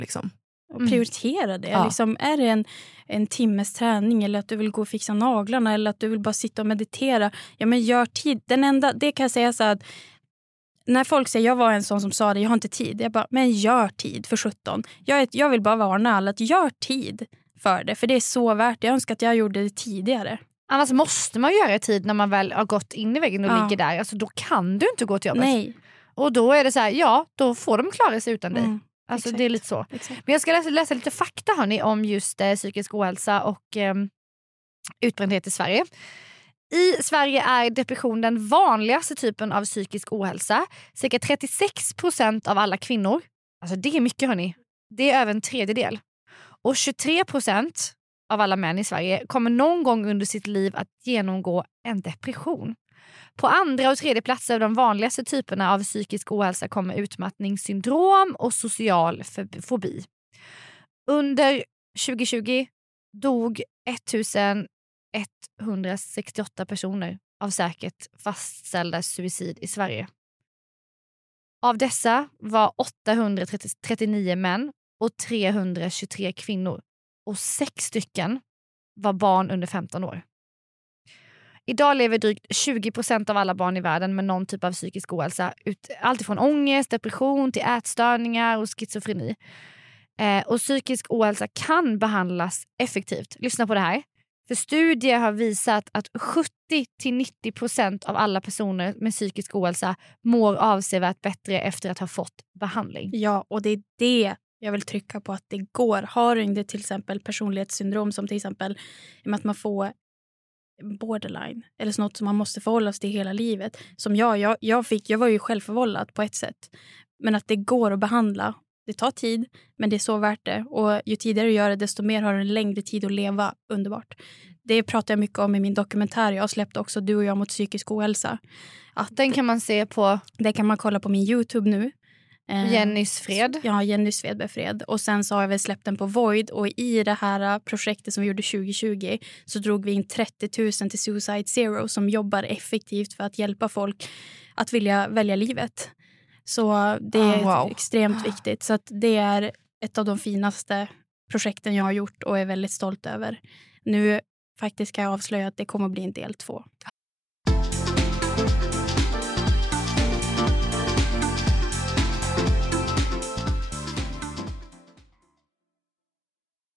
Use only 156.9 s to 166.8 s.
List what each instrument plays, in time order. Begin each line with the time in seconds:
157.47 fingered electric bass F1, synth stab F3 A3 C4 E4 A4, synth arpeggio sound E4, string machine G4 G5, ambient pad C5 A5 E6, kick, ride, shekere
157.63 shekere
157.72 fingered electric bass F1, open hi-hat, ride
157.86 synth arpeggio sound F4, shekere
157.97 synth stab F3 A3 C4 E4 A4, kick, snare, ride, shekere
158.12 snare, shekere
158.22 fingered electric bass F1, synth arpeggio sound E4, snare, open hi-hat, ride
158.37 fingered electric bass A1, synth stab F3 A3 C4 E4 A4, snare, shekere
158.47 fingered electric bass F1, kick, ride, shekere
158.62 synth arpeggio sound F4, shekere
158.72 synth stab F3 A3 C4 E4 A4, open hi-hat, ride
158.87 fingered electric bass F1, snare, shekere
158.97 synth arpeggio sound E4, kick, snare, ride, shekere
159.12 synth stab A#3 D4 F4 A4 D5, ride, shekere
159.22 ambient pad A#3 D6, open hi-hat, ride
159.37 fingered electric bass A#1, synth arpeggio sound F4, shekere
159.47 kick, ride, shekere
159.62 ride, shekere
159.72 fingered electric bass A#1, synth arpeggio sound D4, open hi-hat
159.87 shekere
159.97 synth stab A#3 D4 F4 A4 D5, kick, snare, ride, shekere
160.12 synth arpeggio sound F4, snare, shekere
160.22 fingered electric bass A#1, open hi-hat, ride
160.37 fingered electric bass D2, synth stab A#3 D4 F4 A4 D5, ride, shekere
160.47 synth arpeggio sound D4, kick, ride, shekere
160.62 fingered electric bass A#1, ride, shekere
160.72 synth stab A#3 D4 F4 A4 D5, open hi-hat, ride
160.87 fingered electric bass F1, synth arpeggio sound F4, snare, shekere
160.97 kick, snare, ride, shekere
161.12 synth stab A#3 D4 F4 A4 D5, shekere
161.21 synth arpeggio sound D4, open hi-hat, ride
161.37 snare, shekere
161.47 fingered electric bass F1, ambient pad C5 E6, kick, ride, shekere
161.62 synth arpeggio sound F4, shekere
161.72 fingered electric bass F1, open hi-hat, ride
161.88 shekere
161.97 synth stab F3 A3 C4 E4 A4, synth arpeggio sound E4, kick, snare, ride, shekere
162.12 snare, shekere
162.22 fingered electric bass F1, snare, open hi-hat, ride
162.37 fingered electric bass A1, synth stab F3 A3 C4 E4 A4, synth arpeggio sound F4, snare, shekere
162.46 fingered electric bass F1, kick, ride, shekere
162.62 shekere
162.72 synth stab F3 A3 C4 E4 A4, synth arpeggio sound E4, open hi-hat, ride
162.86 fingered electric bass F1, snare, shekere
162.97 kick, snare, ride, shekere
163.11 synth stab F3 A3 C4 E4 A4, synth arpeggio sound F4, ride, shekere
163.22 open hi-hat, ride
163.37 fingered electric bass A1, shekere
163.47 synth arpeggio sound D4, ambient pad D5 C6, kick, ride, shekere
163.62 ride, shekere
163.72 fingered electric bass D2, open hi-hat
163.87 synth arpeggio sound E4, shekere
163.96 synth stab F3 A3 C4 D4 E4, kick, snare, ride, shekere
164.12 snare, shekere
164.22 fingered electric bass D2, synth arpeggio sound D4, open hi-hat, ride
164.37 fingered electric bass G2, synth stab F3 A3 C4 D4 E4, ride, shekere
164.47 kick, snare, ride, shekere
164.62 synth arpeggio sound E4, ride, shekere
164.72 synth stab F3 A3 C4 D4 E4, open hi-hat, ride
164.86 synth stab F3 A3 C4 D4 E4, snare, shekere
164.97 fingered electric bass A1, synth arpeggio sound D4, kick, snare, ride, shekere
165.12 fingered electric bass D2, shekere
165.22 synth stab F3 A3 C4 D4 E4, synth arpeggio sound F4, open hi-hat, ride
165.37 synth arpeggio sound E5, snare, shekere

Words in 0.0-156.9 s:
Liksom. Och Mm. prioritera det. Ja. Liksom, är det en, en timmes träning eller att du vill gå och fixa naglarna eller att du vill bara sitta och meditera. Ja men gör tid. Den enda, det kan jag säga så att när folk säger, jag var en sån som sa det, jag har inte tid. Jag bara, men gör tid för 17. Jag, jag vill bara varna alla att gör tid för det. För det är så värt det. Jag önskar att jag gjorde det tidigare. Annars måste man göra tid när man väl har gått in i väggen och Ja. ligger där. Alltså, då kan du inte gå till jobbet. Nej. Och då är det så här, ja då får de klara sig utan dig. Alltså, exakt. det är lite så. exakt. Men jag ska läsa, läsa lite fakta hörni, om just eh, psykisk ohälsa och eh, utbrändhet i Sverige. I Sverige är depression den vanligaste typen av psykisk ohälsa. Cirka 36 procent av alla kvinnor, alltså det är mycket hörni, det är över en tredjedel. Och 23 procent av alla män i Sverige kommer någon gång under sitt liv att genomgå en depression. På andra och tredje platser av de vanligaste typerna av psykisk ohälsa kommer utmattningssyndrom och social fobi. Under 2020 dog 1168 personer av säkert fastställda suicid i Sverige. Av dessa var 839 män och 323 kvinnor och sex stycken var barn under 15 år. Idag lever drygt 20 procent av alla barn i världen med någon typ av psykisk ohälsa. Alltifrån ångest, depression till ätstörningar och schizofreni. Eh, och psykisk ohälsa kan behandlas effektivt. Lyssna på det här. För studier har visat att 70-90% av alla personer med psykisk ohälsa mår avsevärt bättre efter att ha fått behandling. Ja, och det är det jag vill trycka på att det går. Har du inte till exempel personlighetssyndrom som till exempel att man får borderline eller något som man måste förhålla sig till hela livet. Som jag, jag, jag, fick, jag var ju självförvållad på ett sätt. Men att det går att behandla. Det tar tid, men det är så värt det. Och ju tidigare du gör det, desto mer har du en längre tid att leva. Underbart. Det pratar jag mycket om i min dokumentär. Jag har släppt också Du och jag mot psykisk ohälsa. Att, den kan man se på? Den kan man kolla på min Youtube nu. Eh, Jennys Fred. Ja, Jenny Svedberg Fred. Och sen så har jag väl släppt den på Void och i det här projektet som vi gjorde 2020 så drog vi in 30 000 till Suicide Zero som jobbar effektivt för att hjälpa folk att vilja välja livet. Så det är oh, wow. extremt viktigt. Så det är ett av de finaste projekten jag har gjort och är väldigt stolt över. Nu faktiskt kan jag avslöja att det kommer att bli en del två.